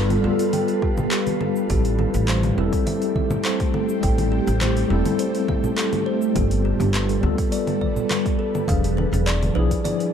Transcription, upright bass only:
0.00 0.16 G1 loud
0.24 0.34 D2 medium
1.70 2.05 A1 medium
2.14 2.49 A1 loud
2.58 2.67 E1 loud
4.03 4.38 A1 medium
4.47 4.82 A1 loud
4.90 5.00 E1 loud
6.36 6.71 G1 medium
6.80 7.15 G1 loud
7.23 7.33 D2 loud
8.69 9.04 E1 loud
9.13 9.48 E1 loud
9.56 9.66 B1 loud

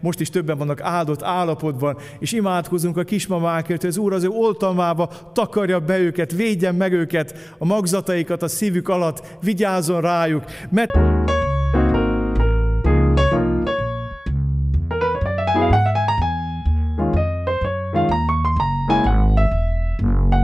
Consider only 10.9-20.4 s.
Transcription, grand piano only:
10.94 11.23 D#3 medium
10.94 11.23 G#3 medium
10.94 11.23 C#4 medium
10.94 11.23 F#4 medium
10.94 10.97 A4 soft
10.98 11.27 A#4 medium
11.28 11.87 C#5 loud
11.73 12.34 A#3 medium
11.73 12.34 C4 medium
11.73 12.35 D#4 medium
11.73 12.35 F#4 medium
11.94 12.36 A#4 medium
12.40 13.14 A#4 medium
12.84 13.13 F3 medium
12.84 13.13 A#3 medium
12.84 13.14 D#4 medium
12.84 13.14 G#4 medium
13.17 13.33 C#5 loud
13.31 13.61 F3 medium
13.31 13.61 A#3 medium
13.31 13.61 D#4 medium
13.31 13.61 F4 medium
13.36 13.65 A#4 medium
13.67 14.25 C#5 loud
14.91 15.06 A#4 medium
15.01 15.12 B4 loud
15.15 15.23 C#5 medium
15.26 15.40 D5 medium
15.38 15.54 E5 medium
15.47 15.59 G#5 loud
15.54 15.69 F#3 medium
15.54 15.70 B3 medium
15.54 15.70 E4 medium
15.54 15.70 G#4 medium
15.61 15.70 F5 medium
15.73 15.87 F#5 loud
15.86 16.02 E5 medium
15.95 16.07 G#5 loud
16.08 16.17 A#5 loud
16.22 16.95 G#5 medium
16.98 17.12 D#3 medium
16.98 17.13 G#3 medium
16.98 17.13 C#4 medium
16.98 17.13 F4 medium
17.17 17.46 D#5 medium
17.47 17.62 C5 medium
17.64 17.94 C#5 medium
17.93 18.08 D#3 medium
17.93 18.08 G#3 medium
17.93 18.08 C#4 medium
17.93 18.08 F4 medium
17.93 18.10 F5 medium
18.11 18.26 A#5 medium
18.29 18.42 C#6 medium
18.45 18.58 C6 medium
18.60 18.89 A#5 medium
18.88 19.03 G#3 medium
18.88 19.03 A#3 medium
18.88 19.03 C#4 medium
18.88 19.03 E4 medium
18.88 19.05 G#5 loud
19.07 19.36 F#5 medium
19.37 19.96 E5 medium
20.32 20.43 F#5 medium

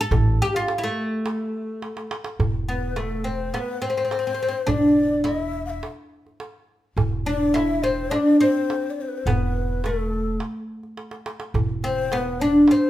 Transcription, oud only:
0.01 0.42 A4 loud
0.42 0.56 G4 loud
0.56 0.77 F4 medium
0.78 0.84 E4 medium
0.84 2.10 A3 medium
2.69 2.96 B3 medium
2.96 3.26 A3 medium
3.24 3.55 C4 medium
3.54 3.84 B3 medium
3.82 3.89 C4 medium
3.90 3.96 C4 medium
3.97 4.03 C4 medium
4.05 4.11 C4 medium
4.12 4.18 C4 medium
4.19 4.26 C4 soft
4.27 4.33 C4 medium
4.34 4.41 C4 soft
4.42 4.47 C4 medium
4.48 4.57 C4 medium
4.67 5.24 D4 medium
5.24 5.78 E4 medium
7.26 7.54 D4 medium
7.54 7.83 E4 medium
7.84 8.11 C4 medium
8.11 8.41 D4 medium
8.41 9.26 C4 medium
9.27 9.85 B3 medium
9.86 10.38 A3 medium
11.84 12.14 C4 medium
12.12 12.42 B3 medium
12.41 12.71 D4 medium
12.71 12.89 C4 medium

